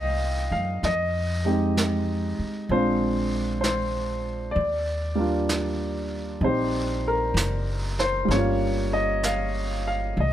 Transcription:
Already playing: upright bass C2, grand piano A#3 C4 D#4 F4 D#5 F5 G5
0.51 upright bass F#2, grand piano F5
0.83 upright bass F2, grand piano D#5, brush sweep, snare
1.45 grand piano G#3 C4 D#4 G4
1.77 brush sweep, snare, hi-hat pedal
2.39 muted upright bass stroke
2.69 upright bass A#1, grand piano G#3 C4 D4 F4 C5, brush sweep
3.61 grand piano C5, brush sweep, snare, hi-hat pedal
4.51 grand piano D5
4.56 upright bass D#2, brush sweep
5.15 grand piano G3 A#3 D4
5.20 grand piano F4
5.49 brush sweep, snare, hi-hat pedal
6.41 upright bass A#1, grand piano C4 D#4 G4 C5, brush sweep
7.08 grand piano A#4
7.34 upright bass F#1, brush sweep, snare, hi-hat pedal
7.99 grand piano C5, snare
8.25 upright bass G1, grand piano G3 A#3
8.31 grand piano C#4 C#5, brush sweep, snare
8.36 grand piano F4
8.93 grand piano D#5
9.23 grand piano F5, brush sweep, snare, hi-hat pedal
9.87 grand piano F5
10.17 upright bass C2, grand piano D#5, brush sweep

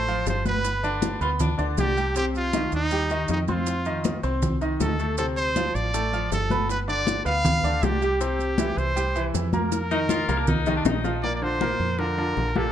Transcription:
Already playing: fingered electric bass A1, trumpet C5
0.08 grand piano F3 F4 F5, high conga, maracas
0.26 fingered electric bass G1, trumpet C5, high bongo, low bongo, high conga, maracas
0.45 grand piano B3 B4 B5, trumpet B4, high bongo, high conga, maracas
0.64 high bongo, high conga, maracas
0.83 grand piano D3 D4 D5, baritone saxophone D4, high conga, maracas
1.02 high bongo, high conga, maracas
1.21 fingered electric bass D2, grand piano B3 B4 B5, baritone saxophone F4, high bongo, maracas
1.40 baritone saxophone D4, high bongo, high conga, low conga, maracas
1.58 fingered electric bass D2, grand piano D3 D4 D5, high conga, maracas
1.77 fingered electric bass C2, trumpet G4, high bongo, low bongo, high conga, maracas
1.97 grand piano G3 G4 G5, high bongo, high conga, maracas
2.16 grand piano C3 C4 C5, trumpet G4, high bongo, high conga, maracas
2.34 trumpet F4, high conga, maracas
2.53 grand piano D#3 D#4 D#5, high bongo, high conga, maracas
2.72 fingered electric bass D#2, trumpet D#4, high bongo, maracas
2.91 grand piano G3 G4 G5, high bongo, high conga, maracas
3.10 grand piano D#3 D#4 D#5, high conga, maracas
3.28 fingered electric bass F2, trumpet D#4, high bongo, low bongo, high conga, maracas
3.48 grand piano C4 C5 C6, trumpet F4, high bongo, high conga, maracas
3.67 high bongo, high conga, maracas
3.85 grand piano D#3 D#4 D#5, high conga, maracas
4.04 high bongo, high conga, maracas
4.23 fingered electric bass C2, grand piano C4 C5 C6, high bongo, maracas
4.42 high bongo, high conga, low conga, maracas
4.61 grand piano D#3 D#4 D#5, high conga, maracas
4.80 fingered electric bass D2, trumpet A4, high bongo, low bongo, high conga, maracas
4.99 grand piano A3 A4 A5, high bongo, high conga, maracas
5.18 grand piano C3 C4 C5, trumpet A4, high bongo, high conga, maracas
5.36 trumpet C5, high conga, maracas
5.56 grand piano F3 F4 F5, high bongo, high conga, maracas
5.75 fingered electric bass A1, trumpet D5, high bongo, maracas
5.94 grand piano A3 A4 A5, high bongo, high conga, maracas
6.13 grand piano F3 F4 F5, high conga, maracas
6.31 fingered electric bass G1, trumpet A4, high bongo, low bongo, high conga, maracas
6.50 grand piano B3 B4 B5, high bongo, high conga, maracas
6.69 trumpet B4, high bongo, high conga, maracas
6.88 grand piano D3 D4 D5, trumpet D5, high conga, maracas
7.07 high bongo, high conga, maracas
7.25 fingered electric bass D2, grand piano B3 B4 B5, trumpet F5, high bongo, maracas
7.45 high bongo, high conga, low conga, maracas
7.63 fingered electric bass D2, grand piano D3 D4 D5, high conga, maracas
7.83 fingered electric bass C2, trumpet G4, high bongo, low bongo, high conga, maracas
8.02 grand piano G3 G4 G5, high bongo, high conga, maracas
8.20 grand piano C3 C4 C5, trumpet G4, high bongo, high conga, maracas
8.39 high conga, maracas
8.58 grand piano E3 E4 E5, high bongo, high conga, maracas
8.77 fingered electric bass C2, trumpet C5, high bongo, maracas
8.96 grand piano G3 G4 G5, high bongo, high conga, maracas
9.15 grand piano E3 E4 E5, high conga, maracas
9.34 fingered electric bass F2, high bongo, low bongo, high conga, maracas
9.53 grand piano A#3 A#4 A#5, trumpet A#4, high bongo, high conga, maracas
9.72 high bongo, high conga, maracas
9.90 grand piano D#3 D#4 D#5, baritone saxophone D#4, high bongo, high conga, maracas
10.09 baritone saxophone F4, high bongo, high conga, maracas
10.28 fingered electric bass C2, grand piano A#3 A#4 A#5, low bongo, maracas
10.38 baritone saxophone D4
10.47 baritone saxophone D#4, high conga, low conga, maracas
10.66 grand piano D#3 D#4 D#5, low bongo, high conga, maracas
10.76 baritone saxophone D4
10.85 fingered electric bass A#1, baritone saxophone D#4, low bongo, high conga, maracas
11.04 grand piano F3 F4 F5, low bongo, high conga, maracas
11.23 grand piano A#2 A#3 A#4, trumpet D5, high bongo, high conga
11.35 trumpet D5
11.42 grand piano D3 D4 F4, trumpet C5, high conga
11.61 grand piano A#2 A#3 A#4, high bongo, high conga
11.80 fingered electric bass F2, high bongo
11.99 grand piano D3 D4 F4, trumpet A#4, high bongo, high conga
12.18 grand piano D3 D4 F4, high conga
12.37 fingered electric bass A#1, high bongo, low bongo, high conga
12.56 grand piano A#2 A#3 G4, trumpet A4, high bongo, high conga

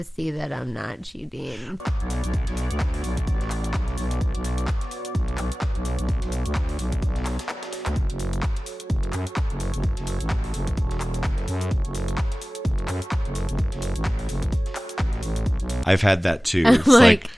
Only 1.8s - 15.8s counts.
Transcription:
Already playing: analog synth pad B3 F#4 C#5 D5
1.87 kick, snare, clap, closed hi-hat, shaker
2.00 fm bass B1, closed hi-hat
2.10 closed hi-hat, open hi-hat, shaker
2.24 fm bass B1, closed hi-hat, shaker
2.34 kick, closed hi-hat, shaker
2.47 fm bass B1, snare, closed hi-hat
2.57 closed hi-hat, open hi-hat, shaker
2.71 fm bass D2, closed hi-hat, shaker
2.80 kick, snare, clap, closed hi-hat, shaker
2.94 snare, open hi-hat
3.04 fm bass B1, closed hi-hat, open hi-hat, shaker
3.17 kick, closed hi-hat, shaker
3.27 fm bass A1, kick, closed hi-hat, shaker
3.41 snare, closed hi-hat
3.51 clap, closed hi-hat, open hi-hat, shaker
3.64 closed hi-hat, shaker
3.74 fm bass B1, kick, snare, clap, closed hi-hat, shaker
3.88 snare, closed hi-hat
3.98 fm bass B1, closed hi-hat, open hi-hat, shaker
4.11 closed hi-hat, shaker
4.21 fm bass B1, kick, closed hi-hat, shaker
4.35 fm bass B1, closed hi-hat
4.44 closed hi-hat, open hi-hat, shaker
4.58 closed hi-hat, shaker
4.68 kick, snare, clap, closed hi-hat, shaker
4.81 snare, closed hi-hat
4.91 closed hi-hat, open hi-hat, shaker
5.05 closed hi-hat, shaker
5.15 fm bass B1, kick, closed hi-hat, shaker
5.28 closed hi-hat
5.38 fm bass B1, clap, closed hi-hat, open hi-hat, shaker
5.52 closed hi-hat, shaker
5.61 kick, snare, clap, closed hi-hat, shaker
5.75 fm bass B1, closed hi-hat
5.85 closed hi-hat, open hi-hat, shaker
5.99 fm bass B1, closed hi-hat, shaker
6.09 kick, closed hi-hat, shaker
6.22 fm bass B1, snare, closed hi-hat
6.32 closed hi-hat, open hi-hat, shaker
6.46 fm bass D2, closed hi-hat, shaker
6.55 kick, snare, clap, closed hi-hat, shaker
6.69 snare, open hi-hat
6.79 fm bass B1, closed hi-hat, open hi-hat, shaker
6.92 kick, closed hi-hat, shaker
7.02 fm bass B1, kick, closed hi-hat, shaker
7.16 snare, closed hi-hat
7.26 snare, clap, closed hi-hat, open hi-hat, shaker
7.39 snare, closed hi-hat, shaker
7.49 snare, clap, closed hi-hat, shaker
7.63 snare, closed hi-hat
7.73 snare, closed hi-hat, open hi-hat, shaker
7.86 fm bass D2, snare, clap, closed hi-hat, shaker
7.96 fm bass F#1, analog synth pad A4 C#5, kick, closed hi-hat, shaker
8.10 fm bass F#1, closed hi-hat
8.19 closed hi-hat, open hi-hat, shaker
8.33 closed hi-hat, shaker
8.43 kick, snare, clap, closed hi-hat, shaker
8.56 snare, closed hi-hat
8.66 closed hi-hat, open hi-hat, shaker
8.80 closed hi-hat, shaker
8.90 fm bass F#1, kick, closed hi-hat, shaker
9.03 closed hi-hat
9.13 fm bass F#2, clap, closed hi-hat, open hi-hat, shaker
9.27 closed hi-hat, shaker
9.37 kick, snare, clap, closed hi-hat, shaker
9.50 fm bass F#1, closed hi-hat
9.60 closed hi-hat, open hi-hat, shaker
9.74 fm bass F#1, closed hi-hat, shaker
9.84 kick, closed hi-hat, shaker
9.97 fm bass F#1, snare, closed hi-hat
10.07 closed hi-hat, open hi-hat, shaker
10.21 fm bass A1, closed hi-hat, shaker
10.30 kick, snare, clap, closed hi-hat, shaker
10.44 snare, open hi-hat
10.54 fm bass F#1, closed hi-hat, open hi-hat, shaker
10.67 kick, closed hi-hat, shaker
10.77 fm bass E1, kick, closed hi-hat, shaker
10.91 snare, closed hi-hat
11.01 clap, closed hi-hat, open hi-hat, shaker
11.14 closed hi-hat, shaker
11.24 fm bass F#1, kick, snare, clap, closed hi-hat, shaker
11.38 snare, closed hi-hat
11.48 fm bass F#2, closed hi-hat, open hi-hat, shaker
11.61 closed hi-hat, shaker
11.71 fm bass F#1, kick, closed hi-hat, shaker
11.85 fm bass F#1, closed hi-hat
11.95 closed hi-hat, open hi-hat, shaker
12.08 closed hi-hat, shaker
12.18 kick, snare, clap, closed hi-hat, shaker
12.32 snare, closed hi-hat
12.42 closed hi-hat, open hi-hat, shaker
12.55 closed hi-hat, shaker
12.65 fm bass F#1, kick, closed hi-hat, shaker
12.78 closed hi-hat
12.88 fm bass F#2, clap, closed hi-hat, open hi-hat, shaker
13.02 closed hi-hat, shaker
13.12 kick, snare, clap, closed hi-hat, shaker
13.25 fm bass F#1, closed hi-hat
13.35 closed hi-hat, open hi-hat, shaker
13.49 fm bass F#1, closed hi-hat, shaker
13.59 kick, closed hi-hat, shaker
13.72 fm bass F#1, snare, closed hi-hat
13.82 closed hi-hat, open hi-hat, shaker
13.96 fm bass A1, closed hi-hat, shaker
14.05 kick, snare, clap, closed hi-hat, shaker
14.19 snare, open hi-hat
14.29 fm bass F#1, closed hi-hat, open hi-hat, shaker
14.42 kick, closed hi-hat, shaker
14.52 kick, closed hi-hat, shaker
14.66 snare, closed hi-hat
14.76 clap, closed hi-hat, open hi-hat, shaker
14.89 closed hi-hat, shaker
14.99 fm bass A1, kick, snare, clap, closed hi-hat, shaker
15.13 snare, closed hi-hat
15.23 fm bass A1, closed hi-hat, open hi-hat, shaker
15.36 closed hi-hat, shaker
15.46 fm bass B1, analog synth pad B3 F#4 D5, kick, closed hi-hat, shaker
15.60 fm bass B1, closed hi-hat
15.69 closed hi-hat, open hi-hat, shaker

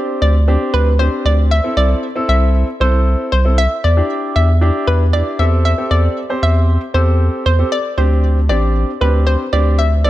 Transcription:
Already playing: grand piano C4 D4 G4
0.22 analog synth bass D2, synth pluck D5
0.48 grand piano C4 D4 G4
0.74 analog synth bass D2, synth pluck B4
0.99 grand piano C4 D4 G4, synth pluck C5
1.25 analog synth bass D2, synth pluck D5
1.51 synth pluck E5
1.64 grand piano C4 E4 A4
1.77 analog synth bass C2, synth pluck D5
2.16 grand piano C4 E4 A4
2.29 analog synth bass C2, synth pluck E5
2.80 analog synth bass C2, grand piano C4 E4 A4, synth pluck C5
3.32 analog synth bass C2, synth pluck C5
3.45 grand piano C4 E4 A4
3.58 synth pluck E5
3.84 analog synth bass E2, synth pluck D5
3.97 grand piano D4 E4 G4
4.36 analog synth bass E2, synth pluck E5
4.61 grand piano D4 E4 G4
4.87 analog synth bass E2, synth pluck B4
5.13 grand piano D4 E4 G4, synth pluck D5
5.39 analog synth bass E2, grand piano C4 G4 A4, synth pluck E5
5.65 synth pluck E5
5.78 grand piano C4 G4 A4
5.91 analog synth bass E2, synth pluck D5
6.30 grand piano C4 G4 C5
6.43 analog synth bass E2, synth pluck E5
6.94 analog synth bass E2, grand piano C4 G4 A4, synth pluck C5
7.46 analog synth bass E2, synth pluck C5
7.59 grand piano C4 G4 A4
7.72 synth pluck D5
7.98 analog synth bass D2, grand piano C4 D4 G4, synth pluck C5
8.49 analog synth bass A1, grand piano C4 D4 G4, synth pluck D5
9.01 analog synth bass D2, grand piano C4 D4 G4, synth pluck B4
9.27 synth pluck C5
9.53 analog synth bass D2, grand piano C4 D4 G4, synth pluck D5
9.79 synth pluck E5
10.04 analog synth bass C2, grand piano C4 E4 A4, synth pluck D5

